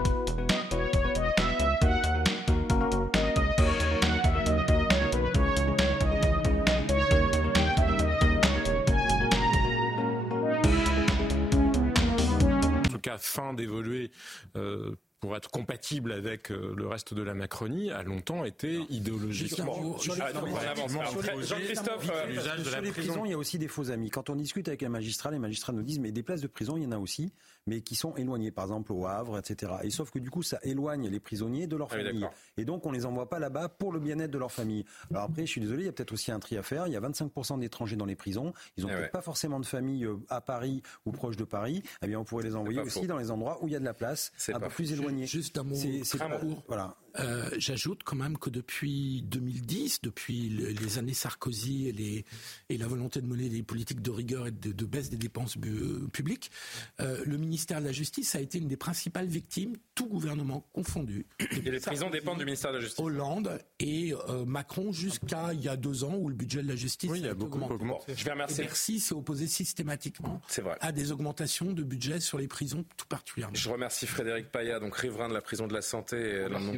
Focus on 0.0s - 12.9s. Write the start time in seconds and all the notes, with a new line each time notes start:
Already playing: E1 B3 E4 F#4 B4
0.05 kick, closed hi-hat
0.27 E1, closed hi-hat
0.38 B3 E4 F#4 B4
0.49 D#5, snare, closed hi-hat
0.71 E1 B3 E4 F#4 B4 C#5, closed hi-hat
0.93 E1 C#5, kick, closed hi-hat
1.04 B3 E4 F#4 B4
1.15 E1 D#5, closed hi-hat
1.37 E1 B3 E4 F#4 B4 E5, snare, closed hi-hat
1.59 C#2 E5, closed hi-hat
1.82 D#2 A#3 D#4 F#4 A#4 F#5, kick, closed hi-hat
2.04 D#2, closed hi-hat
2.15 A#3 D#4 F#4 A#4
2.26 snare, closed hi-hat
2.48 D#2 A#3 D#4 F#4 A#4, kick, closed hi-hat
2.70 F#1 A#3 C#4 F#4 A#4, kick, closed hi-hat
2.81 A#3 C#4 F#4 A#4
2.92 F#1, closed hi-hat
3.14 G#1 A#3 C#4 F#4 A#4 D#5, snare, closed hi-hat
3.36 C#2 D#5, kick, closed hi-hat
3.58 D#2 C#3 F#3 A#3 D#4 F#4 A#4 C#5, kick, closed hi-hat, crash
3.80 D#2, closed hi-hat
3.91 A#3 D#4 F#4 A#4
4.02 D#2 F#5, snare, closed hi-hat
4.24 D#2 E5, kick, closed hi-hat
4.35 A#3 D#4 F#4 A#4
4.46 D#2 D#5, closed hi-hat
4.68 D#2 A#3 D#4 F#4 A#4 D#5, kick, closed hi-hat
4.90 C#2 C#5, snare, closed hi-hat
5.01 A#3 D#4 F#4 A#4
5.12 B1 B4, closed hi-hat
5.34 C#2 E3 G#3 C#4 E4 G#4 C#5, kick, closed hi-hat
5.57 C#2, closed hi-hat
5.68 G#3 C#4 E4 G#4
5.79 C#2 C#5, snare, closed hi-hat
6.01 C#2 D#5, kick, closed hi-hat
6.12 G#3 C#4 E4 G#4
6.23 C#2, kick, closed hi-hat
6.45 C#2 G#3 C#4 E4 G#4, kick, closed hi-hat
6.67 B1 D#5, snare, closed hi-hat
6.78 G#3 C#4 E4 G#4
6.89 C#2 C#5, closed hi-hat
7.11 D#2 G3 A#3 D#4 G4 A#4, kick, closed hi-hat
7.33 D#2, closed hi-hat
7.44 A#3 D#4 G4 A#4
7.55 D#2 G5, snare, closed hi-hat
7.77 D#2 E5, kick, closed hi-hat
7.88 A#3 D#4 G4 A#4
7.99 D#2 D#5, closed hi-hat
8.21 D#2 A#3 D#4 G4 A#4, kick, closed hi-hat
8.43 C#2 C#5, snare, clap, closed hi-hat
8.54 A#3 D#4 G4 A#4
8.65 E1, closed hi-hat
8.87 F#1 A#2 G#3 A#3 C#4 F#4 A#4 G#5, kick, closed hi-hat
9.09 F#1, closed hi-hat
9.21 A#3 C#4 F#4 A#4
9.31 F#1 A#5, snare, closed hi-hat
9.53 F#1, kick, closed hi-hat
9.65 A#3 C#4 F#4 A#4
9.98 A#3 C#4 F#4 A#4
10.31 A#3 C#4 F#4 A#4
10.42 D#4
10.64 C#2 C#3 G#3 C#4 E4 G#4, kick, closed hi-hat, crash
10.86 C#2, closed hi-hat
10.97 G#3 C#4 E4 G#4
11.08 C#2, kick, snare, closed hi-hat
11.19 G#3 C#4 E4 G#4
11.30 C#2, closed hi-hat
11.52 C#2 C#4, kick, closed hi-hat
11.74 C#2 B3, closed hi-hat
11.96 E2 A#3, kick, snare, clap, closed hi-hat
12.18 D#2 G3 A#3 B3 D#4 G4, open hi-hat
12.40 C#4, kick, closed hi-hat
12.62 D#2 C#4, closed hi-hat
12.73 G3 A#3 D#4 G4
12.84 D#2 C#4, kick, snare, closed hi-hat